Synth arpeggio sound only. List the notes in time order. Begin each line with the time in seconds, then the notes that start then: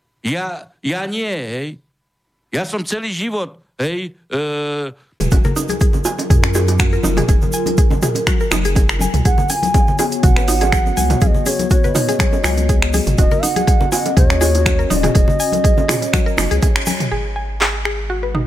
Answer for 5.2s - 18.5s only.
5.32 F#4
5.45 A#4
5.56 D#4
5.70 G#4
5.81 G#4
6.06 G#5
6.30 G#4
6.55 G#4
6.80 F#4
6.93 A#4
7.04 D#4
7.18 G#4
7.29 G#4
7.54 G#5
7.78 G#4
8.03 G#4
8.27 F#4
8.41 A#4
8.52 D#4
8.65 G#4
8.76 G#4
9.01 G#5
9.25 G#4
9.50 G#5
9.74 G#4
9.99 G#4
10.23 F#4
10.37 B4
10.48 D#4
10.61 G#4
10.72 G#4
10.97 G#5
11.22 G#4
11.46 G#4
11.71 F#4
11.84 B4
11.96 D#4
12.09 G#4
12.20 G#4
12.45 G#5
12.70 G#4
12.94 G#4
13.19 F#4
13.32 A#4
13.43 D#4
13.56 G#4
13.67 G#4
13.92 G#5
14.17 G#4
14.41 G#4
14.66 F#4
14.79 A#4
14.90 D#4
15.03 G#4
15.15 G#4
15.40 G#5
15.64 G#4
15.88 G#4
16.13 F#4
16.26 A#4
16.38 D#4
16.51 G#4
16.62 G#4
16.87 G#5
17.12 G#4
17.36 G#5
17.61 G#4
17.85 G#4
18.10 F#4
18.23 B4
18.35 D#4